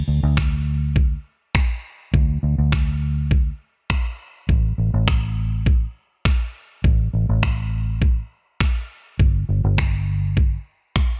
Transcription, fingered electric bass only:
0.08 D2
0.23 D2
2.14 D2
2.43 D2
2.58 D2
4.49 A1
4.78 A1
4.94 A1
6.84 A1
7.13 A1
7.29 A1
9.19 G1
9.49 G1
9.64 G1

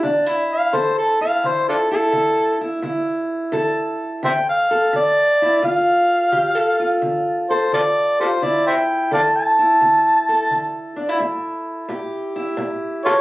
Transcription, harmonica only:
0.52 F5
0.75 C5
0.98 A4
1.22 F5
1.47 C5
1.68 D4 F4 A4
1.92 A4
4.25 C5 E5 G5
4.49 F5
4.96 D5
5.65 F5
7.50 C5
7.74 F4 A4 D5
8.20 G4 A4 C5
8.44 D5
8.67 C5 E5 G5
9.13 D5 F5 A5
9.36 A5
13.06 F4 A4 C#5

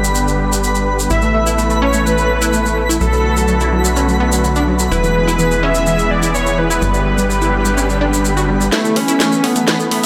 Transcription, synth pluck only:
1.11 E4
1.23 A3
1.34 A3
1.46 E4
1.58 A3
1.70 A3
1.82 C#4
1.94 A3
2.06 A3
2.30 A3
2.42 E4
2.53 A3
2.65 A3
2.77 A3
2.89 E4
3.01 F#3
3.13 F#3
3.37 F#3
3.49 F#3
3.61 E4
3.73 F#3
3.85 F#3
3.96 C#4
4.08 F#3
4.20 B3
4.32 F#3
4.44 F#3
4.56 D4
4.68 F#3
4.80 F#3
4.91 E4
5.04 E3
5.15 E3
5.27 E4
5.39 E3
5.51 E3
5.63 C#4
5.75 E3
5.87 E3
6.11 E3
6.23 E4
6.34 E3
6.46 E3
6.58 E3
6.70 E4
6.82 G3
6.94 G3
7.18 G3
7.30 G3
7.42 E4
7.53 G3
7.65 G3
7.77 C#4
7.89 G3
8.01 D4
8.13 G3
8.25 G3
8.37 F#4
8.49 G3
8.61 G3
8.72 E4
8.84 A3
8.96 A3
9.08 E4
9.20 A3
9.32 A3
9.44 C#4
9.56 A3
9.68 A3
9.91 A3

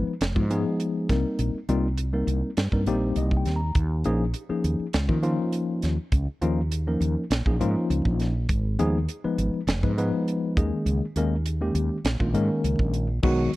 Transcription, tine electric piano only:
Already playing: F3 G#3 B3 D#4 B4
0.35 F3 G#3 B3 D#4 F4
0.50 F3 G#3 B3 D#4 G#4
1.09 G3 A#3 C4 D#4 A#4
1.69 G3 A#3 C4 D#4 F4
1.98 D#4 F4
2.13 G3 A#3 C4 D#4 A#4
2.73 G3 A#3 C4 D#4 A#4
2.87 G3 A#3 C4 D#4 G4 C5
3.17 D#5
3.37 G5
3.56 A#5
4.05 F3 A#3 C#4 D#4 G#4
4.36 D#4 G4
4.49 F3 A#3 C#4 D#4 G#4
5.09 F3 A#3 C#4 D#4 F4
5.23 F3 A#3 C#4 D#4 F4
6.42 F3 A#3 C#4 D#4 F4
6.72 D#4 G#4
6.87 F3 A#3 C#4 D#4 A#4
7.46 F3 A#3 C#4 D#4 G#4
7.60 F3 A#3 C#4 D#4 F4
8.79 F3 G#3 B3 D#4 G#4
9.09 D#4 G#4
9.24 F3 G#3 B3 D#4 B4
9.83 F3 G#3 B3 D#4 B4
9.98 F3 G#3 B3 D#4 B4
10.57 D#3 G#3 A#3 C#4 G#4
11.17 D#3 G#3 A#3 C#4 A#4
11.46 C#4 G#4
11.61 D#3 G#3 A#3 C#4 G4
12.20 D#3 G#3 A#3 C#4 F4
12.34 D#3 G#3 A#3 C#4 A#4
13.23 D#3 F#3 G#3 B3 F#4

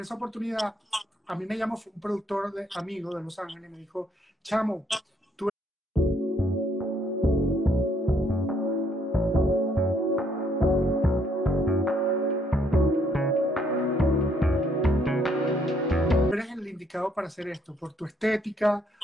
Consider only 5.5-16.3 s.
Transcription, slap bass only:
5.97 F#1
6.39 F#2
7.24 F#1
7.66 B1
8.08 F#1
8.29 F#2
9.14 A1
9.35 F#1
9.77 F#2
10.62 F#1
11.04 B1
11.45 F#1
11.67 F#2
12.52 C#2
12.73 C#2
13.15 C#3
14.00 C#2
14.42 F#2
14.84 C#2
15.06 C#3
15.91 E2
16.11 C#2

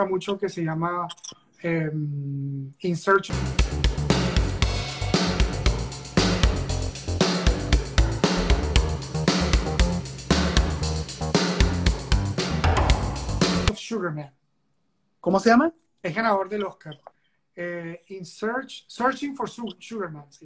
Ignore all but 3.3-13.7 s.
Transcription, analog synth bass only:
3.33 C2
3.72 D2
3.98 D2
4.10 C2
4.37 F#1
4.62 G1
5.01 G1
5.27 F1
5.53 G1
5.66 A#1
6.18 G1
6.43 F1
6.69 F1
7.08 F1
7.47 G1
7.98 A1
8.37 F1
8.50 C#2
8.62 D2
8.76 D#2
9.14 D#2
9.41 D2
9.66 D#2
9.79 F2
10.30 D2
10.56 D#2
10.82 D#2
11.21 D#2
11.60 F2
12.12 G2
12.50 D#2
12.64 F1
12.77 F#1
12.90 G1
13.28 G1
13.54 F1

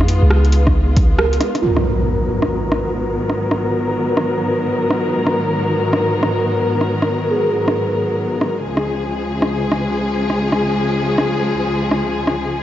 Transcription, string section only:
Already playing: G#3 B3 F4
1.62 G#2 D#3 F#3 B3 A#4
8.62 C#2 C#3 F3 G#3 G#4

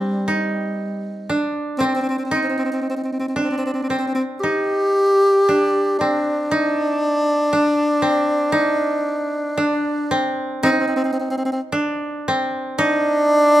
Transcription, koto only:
Already playing: C4 D4
0.28 D#4
1.29 D4
1.80 C4
2.31 D#4
3.36 D4
3.90 C4
4.43 D#4
5.49 D4
6.01 C4
6.51 D#4
7.53 D4
8.02 C4
8.52 D#4
9.57 D4
10.11 C4
10.63 D#4
11.72 D4
12.28 C4
12.78 D#4

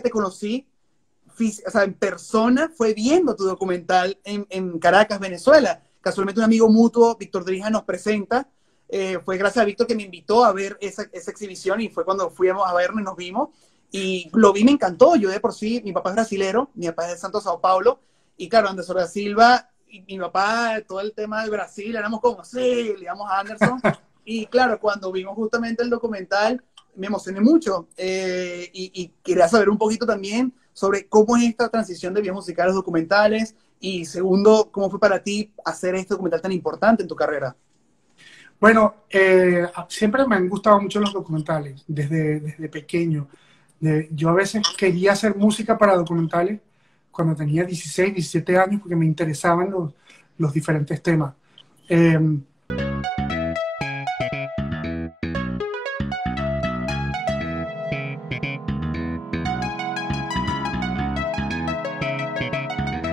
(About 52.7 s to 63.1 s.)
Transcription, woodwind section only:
56.89 C#3 D#3 E3 G#3 B3
58.95 C#3 F#3 E4
60.99 C#3 E3 B3 D#4
63.05 F#3 E4

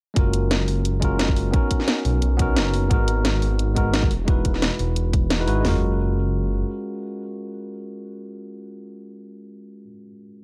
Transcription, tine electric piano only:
0.14 G#3 C#4 F4 F#4
0.19 A#4
1.00 G#3 C#4 F4 F#4
1.05 A#4
1.51 B3 C#4 D#4 F#4
1.56 A#4
2.37 B3 C#4 D#4 F#4
2.42 A#4
2.88 G#3 B3 D#4 F#4
2.93 A#4
3.75 G#3 B3 D#4 F#4 A#4
4.25 G#3 D#4 E4 F#4
4.30 B4
5.38 G#3 D#4 E4 F#4 B4
5.46 G#3 D#4 E4 F#4 B4
5.61 G#3 C#4 F4
5.67 F#4 A#4

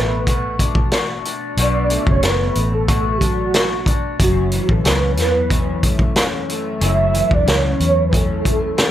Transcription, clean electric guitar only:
Already playing: B2 A3 D4 F#4
0.28 F#4
0.60 D4
0.93 F#4
1.26 D4
1.59 B2 F#4
1.90 A3
2.24 F#4
2.56 A3
2.88 F#4
3.21 D4
3.54 F#4
3.87 D4
4.20 F#2 C#4
4.52 E3
4.84 C#4
5.18 E3
5.50 C#4
5.83 A3
6.16 C#4
6.49 A3
6.80 F#2 C#4
7.14 E3
7.46 C#4
7.79 E3
8.11 C#4
8.44 A3
8.77 C#4

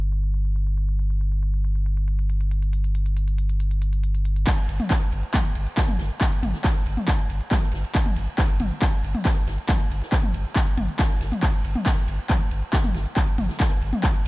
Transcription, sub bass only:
Already playing: G1
4.58 G1
4.69 G1
5.02 G1
5.12 G1
5.45 G1
5.56 G1
5.89 G1
5.99 G1
6.32 G1
6.43 G1
6.75 G1
6.86 G1
7.19 G1
7.30 G1
7.62 G1
7.73 G1
8.06 G1
8.17 G1
8.49 G1
8.60 G1
8.93 G1
9.04 G1
9.36 G1
9.47 G1
9.80 G1
9.91 G1
10.23 G1
10.34 G1
10.67 G1
10.77 G1
11.10 G1
11.21 G1
11.54 G1
11.64 G1
11.97 G1
12.08 G1
12.41 G1
12.51 G1
12.84 G1
12.95 G1
13.28 G1
13.38 G1
13.71 G1
13.82 G1
14.15 G1

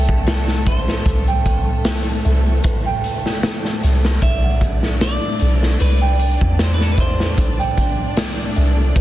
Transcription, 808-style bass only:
Already playing: C2
1.06 C2
2.26 C2
3.84 C2
4.23 B1
5.42 B1
5.81 C2
6.42 E2
7.38 C2
8.57 C2
8.96 C2

